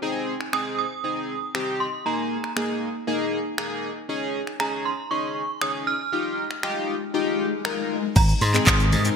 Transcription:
0.02 C4 D#4 G#4
0.41 finger snap
0.53 C4 D#4 G#4 D#6, finger snap
0.79 D#6
1.04 C4 D#4 G#4
1.55 C4 D#4 G4, finger snap
1.80 C6
2.06 A#3 D#4 G#4 A#5
2.44 finger snap
2.56 A#3 D#4 G#4, finger snap
3.07 A#3 D#4 G#4
3.58 A#3 D#4 G#4, finger snap
4.09 C#4 D#4 G#4
4.47 finger snap
4.60 C#4 D#4 G#4 A#5, finger snap
4.85 C6
5.11 C#4 D#4 G#4 C#6
5.61 C#4 D#4 G#4 D#6, finger snap
5.87 F6
6.12 D#4 F4 G4, swell
6.51 finger snap
6.63 D#4 F4 G4, finger snap
7.14 D#4 F4 G4
7.65 D#4 F4 A#4, finger snap
8.16 G#1 C3 D#3 G#3 D#4 A#5, kick, closed hi-hat, crash, shaker
8.29 shaker
8.41 G#2 C6, open hi-hat, shaker
8.54 G#3 C4 D#4 G#4, clap, shaker
8.66 G#1 D#6, kick, clap, closed hi-hat, shaker
8.80 shaker
8.92 G#2, open hi-hat, shaker
9.04 G#3 C4 D#4 A#4, shaker

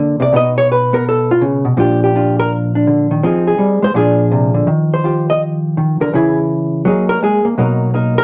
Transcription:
Already playing: D3 A#3 D4
0.20 C3 D5
0.33 B2 B3 D#4 D#5
0.58 C#5
0.72 B4
0.93 B3 A#4
1.09 A4
1.31 F4
1.41 C#3
1.65 B2
1.77 A#2 F3 D4 F4 G4
2.04 G4
2.15 D4 F4
2.40 A#4
2.75 D4
2.87 D3
3.11 D#3
3.23 F3 C4 D#4 G#4
3.47 G#4
3.58 G3
3.82 G#3 C5
3.94 A#2 F3 D4 F4 G#4
4.31 C3
4.54 D3
4.67 D#3
4.94 C5
5.04 F4 G4
5.30 D#5
5.77 D#3
6.01 D3 A#4
6.13 C#3 E3 E4 G#4
6.85 F#3 A#3 D#4 G#4
7.09 A#4
7.22 G#3 G#4
7.45 A#3
7.58 B2 F#3 A#3 D#4 A#4
7.94 A#3 D#4 A#4
8.18 A#4

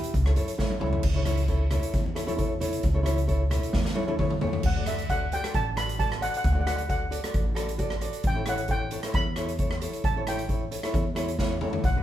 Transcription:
Already playing: E4 G4 B4
0.03 closed hi-hat
0.14 C#2, kick, closed hi-hat
0.26 E4 A4 C#5, cross-stick
0.36 F#2 E4 A4 C#5, closed hi-hat
0.48 closed hi-hat
0.58 E2 E4 A4 C#5, kick, snare
0.70 high tom
0.80 C#2 E4 A4 C#5, mid tom, low conga
0.93 floor tom, high conga
1.03 C#2, kick, crash
1.14 E4 A4 C#5
1.25 E4 A4 C#5, cross-stick, closed hi-hat, high conga
1.37 closed hi-hat
1.48 E4 A4 C#5, kick, closed hi-hat
1.71 E4 A4 C#5, cross-stick, closed hi-hat, low conga
1.83 closed hi-hat
1.94 E2, kick, closed hi-hat, low conga
2.06 high conga
2.15 E4 A4 C#5, cross-stick, closed hi-hat
2.27 E4 A4 C#5, closed hi-hat, high conga
2.36 E4 A4 C#5, kick, closed hi-hat
2.60 E4 A4 C#5, closed hi-hat, low conga
2.73 closed hi-hat
2.83 C#2, kick, closed hi-hat
2.94 E4 A4 C#5
3.03 E4 A4 C#5, cross-stick, closed hi-hat, high conga
3.18 closed hi-hat
3.27 E4 A4 C#5, kick, closed hi-hat
3.50 E4 A4 C#5, cross-stick, closed hi-hat, low conga
3.63 closed hi-hat
3.73 E2, kick, snare, low conga
3.85 snare, high conga
3.95 E4 A4 C#5, high tom
4.07 E4 A4 C#5, high tom, high conga
4.18 E4 A4 C#5, kick, mid tom
4.30 mid tom
4.41 E4 A4 C#5, floor tom, low conga
4.53 floor tom
4.63 D2 F#5, kick, crash
4.76 F#4 A4 D5
4.86 F#4 A4 D5 E5, cross-stick, closed hi-hat
4.98 closed hi-hat
5.09 F#4 A4 D5 F#5, kick, closed hi-hat
5.32 F#4 A4 D5 G5, closed hi-hat
5.43 F#4 A4 D5, cross-stick, closed hi-hat
5.54 A1 A5, kick, closed hi-hat
5.76 F#4 A4 D5 B5, cross-stick, closed hi-hat
5.89 closed hi-hat
5.98 F#4 A4 D5 A5, kick, closed hi-hat
6.12 cross-stick
6.20 F#4 A4 D5 F#5, closed hi-hat
6.29 F#5
6.34 F#5, closed hi-hat
6.44 D2 F#5, kick, closed hi-hat
6.52 F#4 A4 D5 F#5
6.61 F#5
6.66 F#4 A4 D5 F#5, cross-stick, closed hi-hat
6.76 F#5, closed hi-hat
6.88 F#4 A4 D5 F#5, kick, closed hi-hat
7.11 F#4 A4 D5, closed hi-hat
7.24 F#4 A4 D5, cross-stick, closed hi-hat
7.34 A1, kick, closed hi-hat
7.55 F#4 A4 D5, cross-stick, closed hi-hat
7.69 closed hi-hat
7.78 F#4 A4 D5, kick, closed hi-hat
7.90 cross-stick
8.01 F#4 A4 D5, closed hi-hat
8.13 closed hi-hat
8.23 A1 G5, kick, closed hi-hat
8.35 E4 A4 C#5
8.46 E4 A4 C#5 F#5, cross-stick, closed hi-hat
8.57 closed hi-hat
8.68 E4 A4 C#5 G5, kick, closed hi-hat
8.91 E4 A4 C#5, closed hi-hat
9.03 E4 A4 C#5, cross-stick, closed hi-hat
9.14 E2 B5, kick, closed hi-hat
9.36 E4 A4 C#5, cross-stick, closed hi-hat
9.48 closed hi-hat
9.59 E4 A4 C#5, kick, closed hi-hat
9.71 cross-stick
9.81 E4 A4 C#5, closed hi-hat
9.93 closed hi-hat
10.04 A1 A5, kick, closed hi-hat
10.16 E4 A4 C#5
10.27 E4 A4 C#5 G5, cross-stick, closed hi-hat
10.39 closed hi-hat
10.49 E4 A4 C#5, kick, closed hi-hat
10.71 E4 A4 C#5, closed hi-hat
10.83 E4 A4 C#5, cross-stick, closed hi-hat
10.94 E2, kick, closed hi-hat
11.15 E4 A4 C#5, cross-stick, closed hi-hat
11.28 closed hi-hat
11.39 E4 A4 C#5, kick, snare
11.61 E4 A4 C#5, mid tom
11.73 floor tom
11.83 B1 F#5, kick, closed hi-hat
11.96 D4 F#4 B4

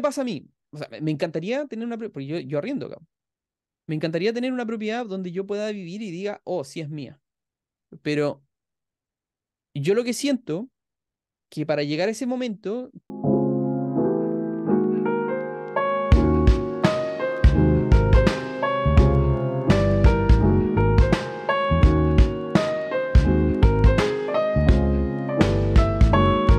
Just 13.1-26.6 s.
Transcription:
Already playing: D#3 G#3 C4 F#4
13.23 C#3 G#3 C4 E4
13.33 F4
13.96 E3 A3 B3 F#4
14.04 G4
14.65 D#3 G#3 A#3
14.70 F#4
15.05 A#4
15.28 C5
15.76 C#5
16.12 D#2 D#3 A#3 C#4, kick
16.17 F4
16.23 F#4
16.47 kick
16.83 D#5, snare
17.19 C5
17.44 C#2, kick
17.53 D#2 C3 D#3 G#3
17.58 F#4
17.78 muted fingered electric bass stroke
17.92 G#1 A#4, kick
18.13 C5, kick
18.27 snare
18.62 C#5
18.86 D2
18.97 C#2 C3 C#3 G#3 F4, kick
19.67 G1 E3 G3 B3 G4 D5, snare
20.04 A#4, kick
20.29 A1, kick
20.38 F#1 D#3 G#3
20.42 A3 F#4
20.49 A#3
20.64 muted fingered electric bass stroke
20.76 G#1 A#4
20.98 C5, kick
21.13 snare
21.49 C#5
21.71 E2
21.80 D#2 D#3 A#3 C#4, kick
21.85 F#4
22.18 kick
22.55 D#5, snare
22.91 C5
23.15 C#2, kick
23.22 D#3 G#3 C4
23.27 D#2 F#4
23.50 muted fingered electric bass stroke
23.62 G#1 A#4, kick
23.84 C5, kick
23.98 G#4, snare
24.28 D5
24.34 D#5
24.56 D2
24.66 C#3 G#3 C4 F4, kick
25.29 D5
25.37 G1 E3 A3 B3 G4, snare
25.76 E5, kick, snare
26.01 A1, kick
26.09 F#1 D#3 G#3 A#3 C#5
26.15 F#4
26.49 G#1 A#4, kick

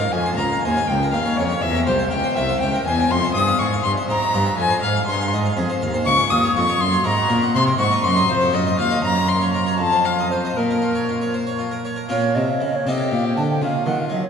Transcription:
Already playing: G#2 F5
0.00 A#4
0.12 F2 G#5
0.26 C5
0.37 C#2 F4 A#5
0.52 F5
0.63 D#2 C5 G#5
0.77 F5
0.87 C#2 G5
1.03 A#4
1.12 D#2 F4 F5
1.25 C#5
1.37 F2 F4 C#5
1.50 C#5
1.62 E2 E5
1.75 A#4
1.86 C2 G4 C5
1.99 C5
2.11 C#2 G4 G5
2.24 C5
2.36 C2 A#4 E5
2.49 C5
2.60 C#2 G4 G5
2.74 A#4
2.86 E2 C5 G#5
3.00 A#4
3.11 F2 C6
3.24 C5
3.35 G2 G#4 D#6
3.47 F5
3.59 G#2 G#4 C#6
3.73 F5
3.83 G2 C6
3.97 C5
4.09 G#2 G4 A#5
4.22 E5
4.34 G2 G4
4.45 E5
4.57 F2 G#5
4.70 C5
4.82 G#2 G#4 F5
4.96 F5
5.07 G2 G#4 C6
5.21 F5
5.32 G#2 D#5
5.45 F5
5.57 F2 G#4
5.70 C5
5.81 D#2 F5
5.94 C5
6.05 C#2 C#6
6.18 G#4
6.30 D#2 F4 D#6
6.43 C#5
6.55 F2 F4 C#6
6.68 C#5
6.79 F#2 C6
6.92 C#5
7.04 G#2 A#4 A#5
7.17 F#5
7.29 A#2 A#4
7.42 F#5
7.55 C3 C6
7.67 A#4
7.78 G#2 F#4 C#6
7.91 D#5
8.04 F#2 F#4 C6
8.16 D#5
8.28 F2 C5
8.41 A4
8.52 F#2 F4 D#5
8.67 D#5
8.79 D#2 F4 F5
8.90 D#5
9.03 F#2 A#5
9.15 C#5
9.27 A#4 C6
9.41 C#5
9.53 A#4 A#5
9.66 C#5
9.78 F2 A5
9.92 C5
10.05 F4 F5
10.19 D#5
10.31 F4 C5
10.45 D#5
10.56 A#2 A#4
10.71 A#4
10.82 F4
10.95 C#5
11.09 F4
11.21 C#5
11.34 C5
11.47 C#5
11.59 F4
11.71 A#4
11.85 C#5
11.96 A#4
12.09 A#2 C#4 F4 A#4 C#5
12.35 C3 D#5
12.50 F5
12.60 C#3 D#5
12.76 C#5
12.86 C3 C4 D#4 G4 A4 D#5
13.11 A#2 F5
13.25 G5
13.36 D3 A5
13.50 G5
13.62 C#3 F4 F5
13.86 D#3 F#5
14.01 F5
14.10 F#3 D#5
14.23 C#5

